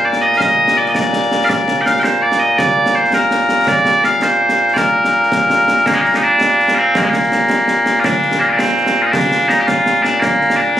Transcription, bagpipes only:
0.00 10.80 A#2 medium
0.00 5.87 A#3 medium
0.05 0.22 D5 loud
0.22 0.37 D#5 medium
0.37 0.42 F5 loud
0.42 0.78 D#5 loud
0.78 0.88 D5 medium
0.88 0.96 D#5 medium
0.96 1.45 D5 medium
1.45 1.49 F5 loud
1.49 1.81 D5 loud
1.81 1.86 G5 medium
1.86 2.00 F5 medium
2.00 2.22 C5 medium
2.00 2.03 G5 medium
2.22 2.39 D5 medium
2.39 2.58 D#5 medium
2.58 2.95 D5 loud
2.95 3.14 C5 medium
3.14 3.68 A#4 medium
3.68 4.04 D5 loud
4.04 4.23 F5 medium
4.23 4.74 C5 medium
4.74 5.87 A#4 medium
4.74 4.77 D5 medium
5.87 5.94 A#3 medium
5.94 6.01 G#3 medium
6.01 6.16 A#3 medium
6.16 6.23 D#4 medium
6.23 6.75 D4 loud
6.75 6.97 C4 medium
6.75 6.78 F4 medium
6.97 7.03 A#3 medium
7.03 7.09 G#3 medium
7.09 8.00 A#3 medium
8.00 8.05 F4 medium
8.05 8.40 D4 medium
8.40 8.49 A#3 medium
8.49 8.58 D4 medium
8.49 8.53 F4 medium
8.58 9.02 C4 medium
9.02 9.06 F4 medium
9.06 9.11 D#4 medium
9.11 9.48 D4 loud
9.48 9.60 D#4 medium
9.60 9.67 G4 medium
9.67 10.02 F4 loud
10.02 10.20 D4 medium
10.20 10.57 A#3 medium
10.57 10.80 D4 medium

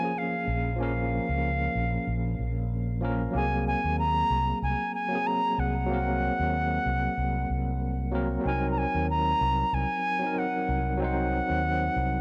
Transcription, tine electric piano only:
0.00 0.76 F3 medium
0.00 0.78 A#3 medium
0.00 0.02 C#4 medium
0.00 0.77 C#4 medium
0.00 0.05 G#4 medium
0.05 0.78 G#4 medium
0.76 2.97 F3 medium
0.76 2.99 A#3 medium
0.80 3.00 C#4 medium
0.80 3.01 A#4 loud
3.01 3.30 F3 medium
3.01 3.31 A#3 medium
3.01 3.32 C#4 medium
3.01 3.32 A#4 loud
3.31 5.06 F#3 medium
3.31 5.07 A#3 medium
3.35 5.08 C4 medium
3.35 5.09 G#4 medium
5.08 5.85 F#3 medium
5.08 5.86 A#3 medium
5.13 5.87 C4 medium
5.13 5.88 G#4 medium
5.86 8.08 F#3 medium
5.86 8.09 A#3 medium
5.91 8.11 C4 medium
5.91 8.12 A#4 loud
8.12 8.40 F#3 medium
8.12 8.42 A#3 medium
8.12 8.42 C4 medium
8.12 8.43 A#4 loud
8.41 10.16 F#3 medium
8.41 10.18 C4 medium
8.46 10.19 D#4 medium
8.46 10.20 A#4 medium
10.19 10.96 F#3 medium
10.19 10.97 C4 medium
10.24 10.98 D#4 medium
10.24 10.99 A#4 medium
10.97 12.21 F#3 medium
10.97 12.21 C4 medium
11.02 12.21 D#4 medium
11.02 12.21 C5 loud

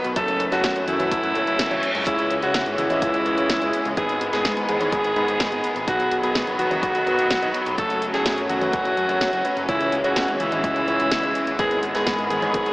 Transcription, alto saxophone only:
0.16 0.44 A4 medium
0.52 0.80 F#4 medium
0.88 1.90 E4 loud
2.07 2.35 E4 medium
2.43 2.70 F#4 medium
2.78 3.88 E4 loud
3.97 4.25 G#4 loud
4.33 4.61 G#4 medium
4.69 5.78 G#4 loud
5.88 6.15 F#4 loud
6.23 6.51 G#4 medium
6.59 7.69 F#4 loud
7.78 8.06 A4 medium
8.14 8.42 G#4 medium
8.49 9.52 F#4 loud
9.69 9.96 E4 loud
10.04 10.32 F#4 medium
10.40 11.50 E4 loud
11.59 11.87 G#4 loud
11.95 12.23 G#4 medium
12.31 12.73 G#4 loud

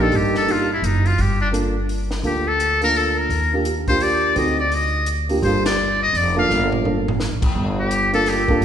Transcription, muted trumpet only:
0.02 0.17 A4 medium
0.15 0.36 G4 medium
0.37 0.53 A4 medium
0.51 0.71 F4 medium
0.73 0.87 E4 medium
0.85 1.08 D#4 medium
1.06 1.23 F4 medium
1.21 1.40 G4 medium
1.41 1.49 D4 medium
2.26 2.49 G4 medium
2.48 2.82 A4 medium
2.84 2.99 A#4 loud
2.97 3.20 A4 medium
3.18 3.53 A#4 medium
3.89 4.04 C5 medium
4.02 4.39 D5 medium
4.38 4.59 D#5 medium
4.59 4.76 D5 medium
4.74 5.08 D#5 medium
5.44 5.64 C5 medium
5.66 5.98 D5 medium
6.03 6.18 D#5 medium
6.17 6.37 D5 medium
6.39 6.70 F5 medium
7.79 8.11 G4 medium
8.14 8.30 A4 medium
8.29 8.63 G4 medium

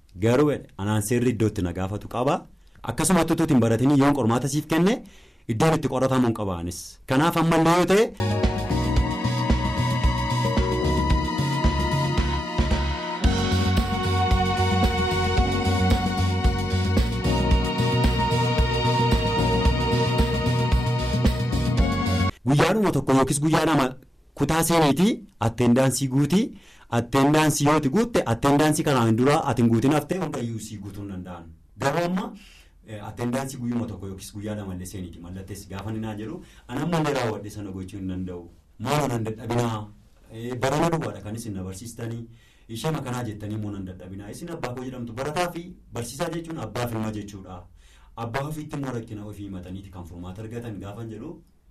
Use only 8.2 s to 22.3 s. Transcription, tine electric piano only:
8.20 8.65 F#3 medium
8.20 8.66 A#3 medium
8.20 8.66 B3 medium
8.20 8.66 D#4 medium
8.20 8.72 A#4 medium
8.20 8.72 C#5 medium
8.31 8.42 D#5 medium
8.44 8.93 F#5 medium
8.69 10.79 F#3 medium
8.69 10.80 A#3 medium
8.69 10.80 C#4 medium
8.69 10.28 D#4 medium
10.44 10.56 A#4 medium
10.44 10.56 C#5 medium
10.57 10.70 F#4 medium
10.57 10.71 A#4 medium
10.72 10.83 D#4 medium
10.72 10.97 F#4 medium
10.82 12.14 F3 medium
10.82 12.14 A#3 medium
10.82 12.15 B3 medium
10.82 12.15 D#4 medium
13.21 15.32 F#3 medium
13.21 15.33 G#3 medium
13.21 15.33 A#3 medium
13.21 15.34 C#4 medium
15.35 17.20 F#3 medium
15.35 17.20 G#3 medium
15.35 17.21 A#3 medium
15.35 15.45 B3 medium
15.45 17.24 C#4 medium
17.24 19.34 D#3 medium
17.24 19.34 F#3 medium
17.24 19.35 A#3 medium
17.24 19.35 C#4 medium
19.37 21.47 D#3 medium
19.37 21.47 F#3 medium
19.37 21.48 A#3 medium
19.37 21.49 C#4 medium
21.51 21.78 D#3 medium
21.51 21.79 F#3 soft
21.51 21.77 A#3 medium
21.51 21.78 C#4 medium
21.77 22.30 F3 medium
21.77 22.30 G#3 medium
21.77 22.30 A#3 medium
21.77 22.30 C#4 medium

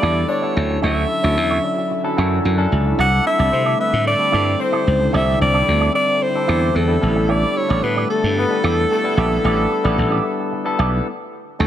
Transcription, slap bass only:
0.03 0.23 E2 medium
0.57 0.77 D2 medium
0.83 1.04 D2 loud
1.24 1.37 D2 medium
1.37 1.58 E2 medium
2.18 2.38 F#2 medium
2.45 2.65 F#2 medium
2.72 2.92 C#2 medium
2.99 3.19 C2 loud
3.39 3.49 C2 medium
3.53 3.73 C3 medium
3.93 4.13 A2 medium
4.34 4.54 G2 medium
4.87 5.07 C#2 medium
5.14 5.34 C2 loud
5.41 5.61 C2 medium
5.68 5.88 D2 medium
6.49 6.69 E2 medium
6.76 6.96 E2 medium
7.03 7.43 A1 medium
7.70 7.80 A1 loud
7.83 8.03 A2 medium
8.24 8.44 G2 medium
8.64 8.84 E2 loud
9.17 9.38 A#1 medium
9.44 9.65 A1 loud
9.85 9.95 A1 medium
9.98 10.18 A1 medium
10.79 10.99 B1 medium
11.60 11.67 D2 loud

